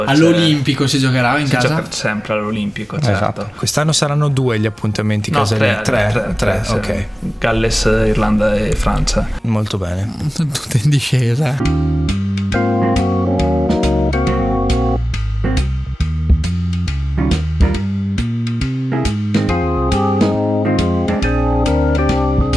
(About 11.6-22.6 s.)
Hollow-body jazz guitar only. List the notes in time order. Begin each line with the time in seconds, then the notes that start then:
Already playing: D#3 C#4 F4 G4
12.82 F#3 A#3 C4
14.27 F#3 A#3 C4
15.44 F#3 A#3 C4
17.18 D#3 G3 C#4 F4
17.62 G3 D4 F4 A#4
18.92 A#3 E4 G#4
19.35 D#3 G#3 C4
20.65 D#3 G#3 C4
21.08 G#3 C4 D4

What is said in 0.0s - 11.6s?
All'Olimpico si giocherà in si casa? Gioca sempre all'Olimpico, certo. Esatto. Quest'anno saranno due gli appuntamenti no, casali? Tre, tre, tre, tre, tre ok. Galles, Irlanda e Francia. Molto bene. Tutte in discesa.